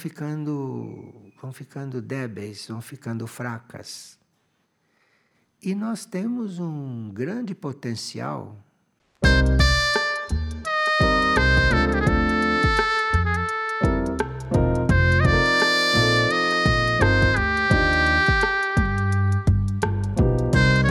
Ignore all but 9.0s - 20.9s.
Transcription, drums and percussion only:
9.24 kick loud
9.24 closed hi-hat medium
9.46 closed hi-hat soft
9.59 kick medium
9.59 closed hi-hat medium
9.80 closed hi-hat medium
9.94 cross-stick loud
9.94 closed hi-hat medium
10.16 closed hi-hat medium
10.29 closed hi-hat medium
10.51 closed hi-hat soft
10.65 closed hi-hat medium
10.86 cross-stick soft
10.86 closed hi-hat medium
11.01 kick medium
11.01 closed hi-hat medium
11.22 closed hi-hat soft
11.36 cross-stick loud
11.36 closed hi-hat medium
11.57 kick medium
11.57 closed hi-hat soft
11.71 closed hi-hat medium
11.92 closed hi-hat soft
12.07 kick loud
12.07 closed hi-hat medium
12.29 closed hi-hat soft
12.42 closed hi-hat medium
12.63 kick medium
12.63 closed hi-hat soft
12.77 cross-stick loud
12.77 closed hi-hat medium
12.99 closed hi-hat soft
13.14 cross-stick soft
13.14 closed hi-hat medium
13.34 closed hi-hat medium
13.49 closed hi-hat medium
13.69 closed hi-hat medium
13.84 kick medium
13.84 closed hi-hat medium
14.06 closed hi-hat soft
14.19 cross-stick loud
14.19 closed hi-hat medium
14.40 closed hi-hat soft
14.54 kick medium
14.54 closed hi-hat medium
14.75 closed hi-hat soft
14.89 kick loud
14.89 closed hi-hat medium
15.12 closed hi-hat medium
15.25 kick medium
15.25 closed hi-hat medium
15.46 closed hi-hat soft
15.60 cross-stick loud
15.60 closed hi-hat medium
15.81 closed hi-hat medium
15.95 closed hi-hat medium
16.16 closed hi-hat medium
16.31 closed hi-hat medium
16.51 cross-stick soft
16.51 closed hi-hat soft
16.66 kick medium
16.66 closed hi-hat medium
16.87 closed hi-hat soft
17.01 cross-stick loud
17.01 closed hi-hat medium
17.22 kick medium
17.22 closed hi-hat soft
17.36 closed hi-hat medium
17.57 closed hi-hat soft
17.71 kick loud
17.71 closed hi-hat medium
17.93 closed hi-hat medium
18.07 closed hi-hat medium
18.26 kick medium
18.26 closed hi-hat soft
18.41 cross-stick loud
18.41 closed hi-hat medium
18.63 closed hi-hat medium
18.77 kick medium
18.77 cross-stick soft
18.77 closed hi-hat medium
18.98 closed hi-hat soft
19.12 closed hi-hat medium
19.32 closed hi-hat soft
19.47 kick medium
19.47 closed hi-hat medium
19.68 closed hi-hat soft
19.82 cross-stick loud
19.82 closed hi-hat medium
20.04 closed hi-hat soft
20.17 kick medium
20.17 closed hi-hat medium
20.39 closed hi-hat soft
20.53 kick loud
20.53 closed hi-hat medium
20.53 crash medium
20.76 closed hi-hat medium

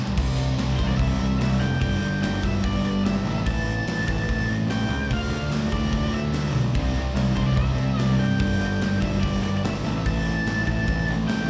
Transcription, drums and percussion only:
0.07 floor tom medium
0.18 kick loud
0.18 crash loud
0.18 crash medium
0.38 crash medium
0.58 snare loud
0.58 crash medium
0.79 kick medium
0.79 crash medium
0.99 kick loud
0.99 crash medium
1.20 crash medium
1.41 snare loud
1.41 crash medium
1.62 crash medium
1.82 kick loud
1.82 crash medium
2.02 crash medium
2.23 snare loud
2.23 crash medium
2.43 kick medium
2.43 crash medium
2.64 kick loud
2.64 crash medium
2.85 crash medium
3.06 snare loud
3.06 crash medium
3.27 crash medium
3.47 kick loud
3.47 crash medium
3.67 crash medium
3.87 snare loud
3.87 crash medium
4.08 kick loud
4.08 crash medium
4.29 kick loud
4.29 crash medium
4.49 crash medium
4.70 snare loud
4.70 crash loud
4.90 crash medium
5.10 kick loud
5.10 crash medium
5.31 crash medium
5.51 snare loud
5.51 crash medium
5.72 kick loud
5.72 crash medium
5.93 kick loud
5.93 crash medium
6.13 crash medium
6.34 snare loud
6.34 crash medium
6.55 crash medium
6.75 kick loud
6.75 crash medium
6.96 crash medium
7.16 snare loud
7.16 crash medium
7.37 kick medium
7.37 crash medium
7.57 kick loud
7.57 crash medium
7.78 crash medium
7.99 snare loud
7.99 crash medium
8.20 crash medium
8.39 kick loud
8.39 crash loud
8.61 crash medium
8.81 snare loud
8.81 crash medium
9.02 kick medium
9.02 crash medium
9.23 kick loud
9.23 crash medium
9.44 crash medium
9.65 snare loud
9.65 crash loud
9.86 crash medium
10.06 kick loud
10.06 crash medium
10.26 crash medium
10.47 snare loud
10.47 crash medium
10.67 kick medium
10.67 crash medium
10.88 kick loud
10.88 crash medium
11.08 crash medium
11.29 snare loud
11.29 crash medium

